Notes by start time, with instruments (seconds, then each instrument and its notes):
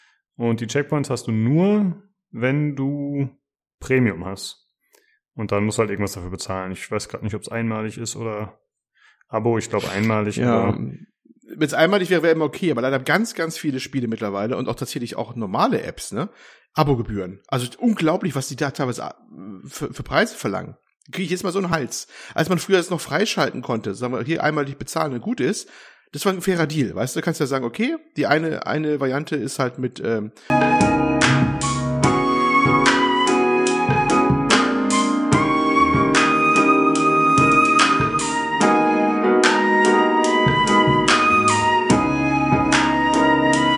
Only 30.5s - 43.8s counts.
Already playing: 808-style bass C#2, analog synth pad C#3 E3 B3 D#5, felt piano B3 C#4 D#4 E4 G#4 B4, flute G#5
30.61 cross-stick
30.80 808-style bass C#2, felt piano B3 C#4 D#4 E4 A#4, kick, closed hi-hat
31.21 808-style bass C#3, clap, closed hi-hat
31.42 808-style bass C#2, kick
31.61 flute C#6, open hi-hat
32.03 808-style bass E1, analog synth pad E3 C#4 F#4 G#4, felt piano B3 C#4 E4 F#4 G#4, flute C#6, kick, closed hi-hat
32.64 808-style bass E1, felt piano B3 C#4 E4 F#4 G#4, kick
32.86 flute B5, clap, closed hi-hat
33.26 felt piano B3 C#4 E4 F#4 G#4, flute G#5, closed hi-hat
33.67 closed hi-hat
33.89 808-style bass E1, kick, cross-stick
34.08 felt piano B3 C#4 E4 F#4 G#4, closed hi-hat
34.30 808-style bass A#1, kick
34.49 analog synth pad G#3 A#3 D4, felt piano A#3 C4 D4 F4 G#4, clap, closed hi-hat
34.90 flute C6, open hi-hat
35.32 808-style bass D#1, analog synth pad D#3 E3 C#4 G4, felt piano A#3 C#4 D#4 E4 G4, flute C#6, kick, closed hi-hat
35.74 808-style bass D#2
35.93 808-style bass D#1, felt piano A#3 C#4 D#4 E4 G4, kick
36.15 flute D#6, clap, closed hi-hat
36.55 felt piano A#3 C#4 D#4 E4 G4, closed hi-hat
36.77 808-style bass A#1
36.95 flute D#6, closed hi-hat
37.08 808-style bass D#1
37.37 808-style bass D#1, felt piano A#3 C#4 D#4 E4 A#4, kick, closed hi-hat
37.52 closed hi-hat
37.65 closed hi-hat
37.79 808-style bass A#1, clap, closed hi-hat
38.00 808-style bass D#1, kick, cross-stick
38.19 flute A#5, open hi-hat
38.60 analog synth pad G#3 F#4 G#4 D#5, felt piano A#3 B3 D#4 F#4 G#4, flute G#5, closed hi-hat
39.22 felt piano B3 D#4 F#4 A#4 B4
39.44 flute A#5, clap, closed hi-hat
39.84 felt piano A#3 B3 D#4 F#4 G4, closed hi-hat
39.93 felt piano G#4
40.24 flute B5, closed hi-hat
40.46 808-style bass G#1, kick, cross-stick
40.66 felt piano A#3 B3 D#4 F#4 G#4, closed hi-hat
40.87 808-style bass G#1, kick
41.08 flute D#6, clap, closed hi-hat
41.29 808-style bass G#2
41.48 flute A#5, open hi-hat
41.59 808-style bass G#1
41.89 808-style bass C#2, analog synth pad C#3 E3 B3 D#5, felt piano B3 C#4 D#4 E4 G#4, flute G#5, kick, closed hi-hat
42.51 808-style bass C#2, felt piano B3 C#4 D#4 E4 G#4, kick
42.72 flute A#5, clap, closed hi-hat
43.13 felt piano B3 C#4 D#4 E4 A#4, closed hi-hat
43.53 flute B5, closed hi-hat